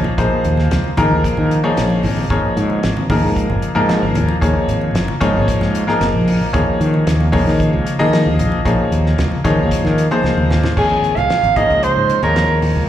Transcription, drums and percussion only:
0.04 high conga
0.18 kick, closed hi-hat
0.44 closed hi-hat
0.57 snare, high conga
0.71 snare, closed hi-hat
0.84 high conga
0.97 kick, closed hi-hat, high conga, low conga
1.24 kick, closed hi-hat
1.37 low conga
1.51 closed hi-hat
1.64 high conga
1.77 snare, closed hi-hat, high conga
1.90 high conga
2.03 open hi-hat, low conga
2.17 low conga
2.30 kick, closed hi-hat
2.57 closed hi-hat
2.70 high conga
2.83 snare, closed hi-hat
2.97 high conga
3.10 kick, open hi-hat, high conga, low conga
3.36 kick, closed hi-hat
3.50 low conga
3.62 closed hi-hat
3.89 snare, closed hi-hat
4.15 closed hi-hat, low conga
4.28 high conga
4.42 kick, closed hi-hat
4.69 closed hi-hat
4.81 high conga
4.95 snare, closed hi-hat
5.08 high conga
5.21 kick, closed hi-hat, high conga, low conga
5.48 kick, closed hi-hat
5.61 snare, low conga
5.75 closed hi-hat
5.88 snare
6.01 snare, closed hi-hat
6.28 open hi-hat, low conga
6.41 high conga
6.54 kick, closed hi-hat
6.81 closed hi-hat
6.94 high conga
7.07 snare, closed hi-hat
7.20 high conga
7.33 kick, open hi-hat, high conga, low conga
7.48 snare
7.60 kick, closed hi-hat
7.86 closed hi-hat
8.13 snare, closed hi-hat
8.39 closed hi-hat, low conga
8.52 high conga
8.66 kick, closed hi-hat
8.92 closed hi-hat
9.06 snare
9.18 snare, closed hi-hat
9.32 high conga
9.45 kick, closed hi-hat, high conga, low conga
9.71 kick, closed hi-hat
9.85 snare, low conga
9.98 closed hi-hat
10.11 high conga
10.24 snare, high conga
10.38 high conga
10.51 snare, low conga
10.63 snare, low conga
10.77 kick, crash
10.90 high conga
11.04 closed hi-hat
11.17 closed hi-hat, high conga
11.30 snare, closed hi-hat
11.43 closed hi-hat
11.56 kick, closed hi-hat, low conga
11.70 closed hi-hat
11.83 closed hi-hat
12.10 closed hi-hat, high conga
12.23 closed hi-hat, high conga
12.36 snare, closed hi-hat
12.62 open hi-hat, low conga

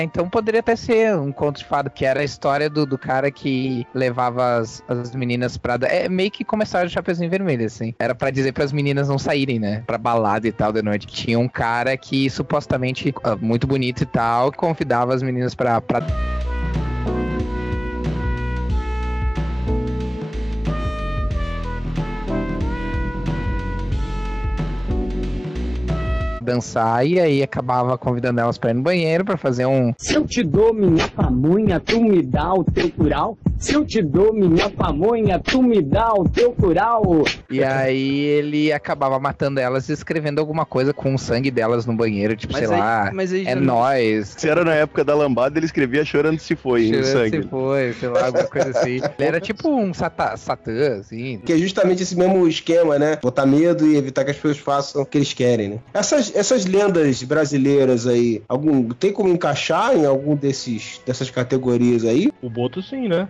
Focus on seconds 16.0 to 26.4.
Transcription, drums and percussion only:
16.08 kick, ride
16.41 ride
16.63 snare
16.74 snare, ride
17.07 ride
17.28 snare
17.39 kick, ride
17.72 kick, ride
18.04 snare, ride
18.24 kick
18.37 ride
18.56 ride
18.70 kick, open hi-hat
19.03 ride
19.22 kick
19.35 snare, ride
19.68 kick, ride
19.87 ride
20.00 ride
20.22 snare
20.33 ride
20.53 ride
20.65 snare, ride
20.85 kick
20.98 ride
21.18 kick
21.30 kick, ride
21.63 ride
21.85 snare
21.96 snare, ride
22.28 ride
22.49 snare
22.61 kick, ride
22.93 kick, ride
23.26 snare, ride
23.46 kick
23.59 ride
23.79 ride
23.92 kick, open hi-hat
24.25 ride
24.44 kick
24.57 snare, ride
24.90 kick, ride
25.10 ride
25.23 ride
25.44 snare
25.56 ride
25.75 ride
25.88 snare, ride
26.07 kick
26.20 kick, ride

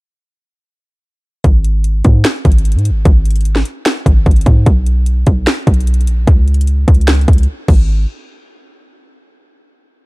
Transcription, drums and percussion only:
1.44 kick, closed hi-hat
1.64 closed hi-hat
1.84 closed hi-hat
2.04 kick, closed hi-hat
2.25 finger snap, snare, closed hi-hat
2.45 kick, closed hi-hat
2.52 closed hi-hat
2.58 closed hi-hat
2.65 closed hi-hat
2.72 closed hi-hat
2.79 closed hi-hat
2.85 closed hi-hat
3.05 kick, closed hi-hat
3.25 closed hi-hat
3.30 closed hi-hat
3.36 closed hi-hat
3.41 closed hi-hat
3.45 closed hi-hat
3.56 snare
3.65 closed hi-hat
3.86 finger snap, snare, closed hi-hat
4.06 kick, closed hi-hat
4.26 kick, closed hi-hat
4.31 closed hi-hat
4.36 closed hi-hat
4.41 closed hi-hat
4.46 kick, closed hi-hat
4.66 kick, closed hi-hat
4.86 closed hi-hat
5.06 closed hi-hat
5.27 kick, closed hi-hat
5.47 finger snap, snare, closed hi-hat
5.67 kick, closed hi-hat
5.74 closed hi-hat
5.81 closed hi-hat
5.87 closed hi-hat
5.94 closed hi-hat
6.01 closed hi-hat
6.07 closed hi-hat
6.27 kick, closed hi-hat
6.48 closed hi-hat
6.54 closed hi-hat
6.61 closed hi-hat
6.67 closed hi-hat
6.88 kick, closed hi-hat
6.95 closed hi-hat
7.01 closed hi-hat
7.08 finger snap, snare, closed hi-hat
7.15 closed hi-hat
7.21 closed hi-hat
7.28 kick, closed hi-hat
7.33 closed hi-hat
7.38 closed hi-hat
7.43 closed hi-hat
7.68 kick, crash

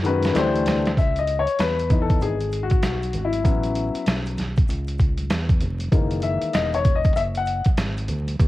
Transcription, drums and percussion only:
0.04 closed hi-hat, maracas
0.23 snare, closed hi-hat, high conga, maracas
0.35 snare, closed hi-hat, high conga, maracas
0.55 closed hi-hat, maracas
0.66 snare, closed hi-hat, low conga, maracas
0.86 snare, closed hi-hat, maracas
0.97 kick, closed hi-hat, maracas
1.16 closed hi-hat, maracas
1.27 closed hi-hat, maracas
1.47 closed hi-hat, maracas
1.59 snare, closed hi-hat, maracas
1.78 closed hi-hat, maracas
1.90 kick, closed hi-hat, low conga, maracas
2.09 kick, closed hi-hat, maracas
2.21 closed hi-hat, maracas
2.40 closed hi-hat, maracas
2.52 closed hi-hat, maracas
2.70 kick, closed hi-hat, high conga, maracas
2.82 snare, closed hi-hat, high conga, maracas
3.02 closed hi-hat, maracas
3.13 closed hi-hat, low conga, maracas
3.33 closed hi-hat, high conga, maracas
3.45 kick, closed hi-hat, maracas
3.63 closed hi-hat, maracas
3.75 closed hi-hat, maracas
3.95 closed hi-hat, maracas
4.06 snare, closed hi-hat, maracas
4.26 closed hi-hat, maracas
4.38 snare, closed hi-hat, low conga, maracas
4.56 kick, closed hi-hat, maracas
4.68 closed hi-hat, maracas
4.87 closed hi-hat, maracas
4.98 kick, closed hi-hat, maracas
5.18 closed hi-hat, high conga, maracas
5.30 snare, closed hi-hat, high conga, maracas
5.49 kick, closed hi-hat, maracas
5.61 closed hi-hat, low conga, maracas
5.80 closed hi-hat, high conga, maracas
5.92 kick, closed hi-hat, maracas
6.11 closed hi-hat, maracas
6.22 closed hi-hat, maracas
6.41 closed hi-hat, maracas
6.53 snare, closed hi-hat, maracas
6.73 closed hi-hat, maracas
6.85 kick, closed hi-hat, low conga, maracas
7.04 kick, closed hi-hat, maracas
7.16 closed hi-hat, maracas
7.35 closed hi-hat, maracas
7.46 closed hi-hat, maracas
7.65 kick, closed hi-hat, high conga, maracas
7.78 snare, closed hi-hat, high conga, maracas
7.97 closed hi-hat, maracas
8.08 closed hi-hat, low conga, maracas
8.28 closed hi-hat, high conga, maracas
8.40 kick, closed hi-hat, maracas

